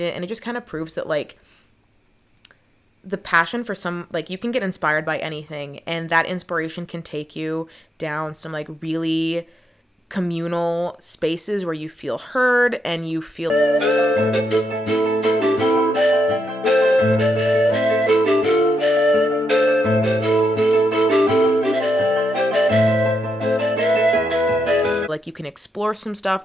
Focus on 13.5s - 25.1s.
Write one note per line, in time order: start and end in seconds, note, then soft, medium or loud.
13.50 14.11 D3 medium
13.50 14.13 A3 soft
13.50 14.13 D4 soft
13.50 14.13 F4 soft
13.50 13.62 A4 soft
13.50 13.78 A4 medium
13.50 13.62 D5 medium
13.50 13.80 D5 medium
13.50 13.60 F5 medium
13.62 13.80 D5 soft
13.62 13.79 F5 soft
13.79 14.29 A4 medium
13.79 13.97 A4 medium
13.79 14.29 C5 medium
13.79 13.98 D5 medium
13.79 13.97 F5 medium
13.98 14.16 A4 soft
13.98 14.16 D5 medium
13.98 14.15 F5 medium
14.16 15.54 A2 medium
14.16 14.34 E4 medium
14.16 14.33 A4 medium
14.16 14.33 C5 medium
14.16 14.33 E5 medium
14.16 14.33 A5 medium
14.32 14.52 E4 soft
14.32 14.38 G4 medium
14.32 14.51 A4 soft
14.32 14.39 C5 medium
14.32 14.51 A5 soft
14.50 14.58 E4 medium
14.50 14.69 E4 medium
14.50 14.59 A4 medium
14.50 14.69 A4 medium
14.50 14.69 E5 medium
14.50 14.69 A5 medium
14.70 14.86 E4 soft
14.70 14.87 A4 soft
14.70 14.87 A5 soft
14.86 15.55 A3 soft
14.86 15.55 C4 soft
14.86 15.19 E4 medium
14.86 15.55 E4 soft
14.86 15.05 E4 soft
14.86 15.20 A4 medium
14.86 15.05 A4 medium
14.86 15.04 E5 medium
14.86 15.04 A5 medium
15.05 15.22 E4 soft
15.05 15.23 A4 soft
15.05 15.22 A5 soft
15.22 15.38 E4 medium
15.22 15.40 E4 medium
15.22 15.39 A4 medium
15.22 15.40 A4 medium
15.22 15.40 C5 medium
15.22 15.40 E5 medium
15.22 15.40 A5 medium
15.39 15.56 D4 medium
15.39 15.58 E4 soft
15.39 15.57 G4 medium
15.39 15.58 A4 medium
15.39 15.58 C5 soft
15.39 15.58 E5 medium
15.39 15.58 A5 medium
15.57 16.96 C3 medium
15.57 15.90 E4 medium
15.57 15.76 E4 medium
15.57 15.76 G4 medium
15.57 15.91 A4 medium
15.57 15.76 C5 medium
15.57 15.76 E5 medium
15.57 15.76 G5 medium
15.77 15.93 E4 soft
15.77 15.94 C5 soft
15.77 15.94 G5 soft
15.92 16.11 E4 medium
15.92 16.33 A4 medium
15.92 16.11 C5 medium
15.92 16.35 D5 medium
15.92 16.11 E5 medium
15.92 16.10 G5 medium
16.11 16.29 E4 soft
16.11 16.29 C5 soft
16.11 16.29 G5 medium
16.28 16.97 G3 soft
16.28 16.97 C4 soft
16.28 16.98 E4 soft
16.28 16.47 E4 medium
16.28 16.47 C5 medium
16.28 16.47 E5 medium
16.28 16.46 G5 medium
16.48 16.64 E4 soft
16.48 16.64 C5 soft
16.48 16.64 G5 medium
16.63 16.81 E4 medium
16.63 16.81 G4 medium
16.63 17.13 A4 medium
16.63 16.81 C5 medium
16.63 17.15 C5 loud
16.63 16.82 E5 medium
16.63 16.81 G5 medium
16.82 16.98 E4 medium
16.82 16.98 G4 medium
16.82 16.97 C5 medium
16.82 16.97 E5 medium
16.82 16.99 G5 medium
16.98 18.39 A2 medium
16.98 17.17 E4 medium
16.98 17.17 A4 medium
16.98 17.17 C5 medium
16.98 17.17 E5 medium
16.98 17.16 A5 medium
17.18 17.34 E4 soft
17.18 17.34 A4 medium
17.18 17.34 A4 soft
17.18 17.35 D5 medium
17.18 17.35 A5 soft
17.35 17.53 E4 medium
17.35 17.53 A4 medium
17.35 17.73 A4 medium
17.35 17.75 D5 medium
17.35 17.53 E5 medium
17.35 17.52 A5 medium
17.53 17.70 E4 soft
17.53 17.70 A4 soft
17.53 17.70 A5 soft
17.70 18.40 A3 soft
17.70 18.40 C4 soft
17.70 17.89 E4 medium
17.70 18.41 E4 soft
17.70 17.89 A4 medium
17.70 18.09 C5 medium
17.70 17.88 E5 medium
17.70 18.10 E5 loud
17.70 17.88 A5 medium
17.89 18.06 E4 soft
17.89 18.06 A4 soft
17.89 18.07 A5 medium
18.07 18.27 E4 medium
18.07 18.25 E4 medium
18.07 18.24 A4 medium
18.07 18.28 A4 medium
18.07 18.24 C5 medium
18.07 18.24 E5 medium
18.07 18.24 A5 medium
18.25 18.42 D4 medium
18.25 18.42 E4 soft
18.25 18.43 G4 medium
18.25 18.41 A4 medium
18.25 18.43 C5 soft
18.25 18.43 E5 medium
18.25 18.43 A5 medium
18.42 19.81 D3 medium
18.42 18.76 F4 medium
18.42 18.60 A4 medium
18.42 18.76 A4 medium
18.42 18.60 D5 medium
18.42 18.59 F5 medium
18.60 18.77 D5 soft
18.60 18.78 F5 soft
18.77 18.95 A4 soft
18.77 19.46 A4 medium
18.77 18.96 D5 medium
18.77 19.25 D5 loud
18.77 18.95 F5 medium
18.96 19.13 D5 soft
18.96 19.14 F5 soft
19.13 19.82 A3 soft
19.13 19.82 D4 soft
19.13 19.83 F4 soft
19.13 19.31 A4 medium
19.13 19.31 D5 medium
19.13 19.30 F5 medium
19.31 19.48 D5 soft
19.31 19.48 F5 medium
19.49 19.67 A4 medium
19.49 19.99 A4 medium
19.49 19.99 C5 medium
19.49 19.66 D5 medium
19.49 19.66 F5 medium
19.67 19.84 A4 soft
19.67 19.85 D5 medium
19.67 19.84 F5 medium
19.84 21.23 A2 medium
19.84 20.03 E4 medium
19.84 20.02 A4 medium
19.84 20.03 C5 medium
19.84 20.03 E5 medium
19.84 20.01 A5 medium
20.03 20.21 E4 soft
20.03 20.19 G4 medium
20.03 20.21 A4 soft
20.03 20.20 C5 medium
20.03 20.20 A5 soft
20.21 20.54 E4 medium
20.21 20.39 E4 medium
20.21 20.54 A4 medium
20.21 20.39 A4 medium
20.21 20.39 E5 soft
20.21 20.37 A5 medium
20.39 20.56 E4 soft
20.39 20.56 A4 soft
20.39 20.56 A5 soft
20.56 21.25 A3 soft
20.56 21.25 C4 soft
20.56 20.89 E4 medium
20.56 21.25 E4 soft
20.56 20.73 E4 soft
20.56 20.90 A4 medium
20.56 20.73 A4 medium
20.56 20.74 E5 medium
20.56 20.72 A5 medium
20.73 20.90 E4 soft
20.73 20.90 A4 soft
20.73 20.91 A5 medium
20.91 21.08 E4 medium
20.91 21.11 E4 medium
20.91 21.12 A4 medium
20.91 21.08 A4 medium
20.91 21.09 C5 medium
20.91 21.09 E5 medium
20.91 21.08 A5 medium
21.09 21.29 D4 medium
21.09 21.26 E4 medium
21.09 21.30 G4 medium
21.09 21.27 A4 medium
21.09 21.26 C5 medium
21.09 21.25 E5 medium
21.09 21.27 A5 medium
21.26 22.67 C3 medium
21.26 21.44 E4 medium
21.26 21.63 E4 medium
21.26 21.45 G4 medium
21.26 21.63 A4 medium
21.26 21.44 C5 medium
21.26 21.45 E5 medium
21.26 21.43 G5 medium
21.45 21.60 E4 soft
21.45 21.61 C5 soft
21.45 21.62 G5 soft
21.61 21.75 D4 medium
21.61 21.80 E4 medium
21.61 21.75 G4 medium
21.61 21.79 C5 medium
21.61 21.80 E5 medium
21.61 21.79 G5 medium
21.73 21.83 C5 medium
21.73 21.83 E5 medium
21.80 21.97 E4 soft
21.80 22.35 A4 medium
21.80 21.98 C5 soft
21.80 22.35 D5 medium
21.80 21.98 G5 soft
21.97 22.68 G3 soft
21.97 22.68 C4 soft
21.97 22.16 E4 medium
21.97 22.68 E4 soft
21.97 22.16 C5 medium
21.97 22.16 E5 medium
21.97 22.15 G5 medium
22.16 22.34 E4 soft
22.16 22.34 C5 soft
22.16 22.34 G5 soft
22.34 22.51 E4 medium
22.34 22.51 G4 medium
22.34 22.52 G4 medium
22.34 22.51 C5 medium
22.34 22.50 C5 medium
22.34 22.51 E5 medium
22.34 22.50 G5 medium
22.51 22.68 E4 medium
22.51 22.69 G4 soft
22.51 22.70 A4 medium
22.51 22.68 C5 medium
22.51 22.69 D5 medium
22.51 22.68 E5 soft
22.51 22.69 G5 medium
22.69 24.09 A2 medium
22.69 22.87 E4 medium
22.69 22.87 A4 medium
22.69 22.86 C5 medium
22.69 23.17 C5 medium
22.69 22.87 E5 medium
22.69 23.13 E5 medium
22.69 22.86 A5 medium
22.87 23.04 E4 soft
22.87 23.04 C5 soft
22.87 23.04 A5 soft
23.05 23.23 E4 medium
23.05 23.23 C5 medium
23.05 23.23 E5 medium
23.05 23.22 A5 medium
23.23 23.40 E4 soft
23.23 23.40 C5 soft
23.23 23.40 A5 soft
23.40 24.10 A3 soft
23.40 24.11 C4 soft
23.40 23.58 E4 medium
23.40 24.11 E4 soft
23.40 23.60 A4 medium
23.40 23.58 C5 medium
23.40 23.60 C5 medium
23.40 23.58 E5 soft
23.40 23.58 A5 medium
23.59 23.76 E4 soft
23.59 23.77 A4 medium
23.59 23.76 C5 medium
23.59 23.77 D5 medium
23.59 23.77 A5 medium
23.76 23.95 E4 medium
23.76 23.95 A4 medium
23.76 24.27 B4 medium
23.76 23.94 C5 medium
23.76 23.95 E5 medium
23.76 24.27 E5 medium
23.76 23.94 A5 medium
23.95 24.12 E4 medium
23.95 24.12 A4 medium
23.95 24.12 C5 medium
23.95 24.11 E5 medium
23.95 24.13 A5 medium
24.13 25.08 E2 medium
24.13 24.30 E4 medium
24.13 24.30 G#4 medium
24.13 24.29 B4 medium
24.13 24.31 E5 medium
24.13 24.28 G#5 medium
24.30 24.46 E4 soft
24.30 24.47 B4 soft
24.30 24.64 B4 medium
24.30 24.64 E5 medium
24.30 24.48 G#5 soft
24.47 24.83 B2 soft
24.47 24.66 E4 medium
24.47 24.65 B4 medium
24.47 24.66 E5 medium
24.47 24.65 G#5 medium
24.66 24.82 E4 medium
24.66 24.85 G#4 medium
24.66 24.86 G#4 medium
24.66 24.83 B4 medium
24.66 24.85 D5 medium
24.66 24.82 E5 medium
24.66 24.84 G#5 medium
24.83 25.08 G#3 soft
24.83 25.02 E4 medium
24.83 25.08 G#4 medium
24.83 25.08 B4 medium
24.83 25.01 B4 medium
24.83 25.01 E5 medium
24.83 25.01 G#5 medium
25.02 25.08 E4 soft
25.02 25.08 B4 soft
25.02 25.08 G#5 medium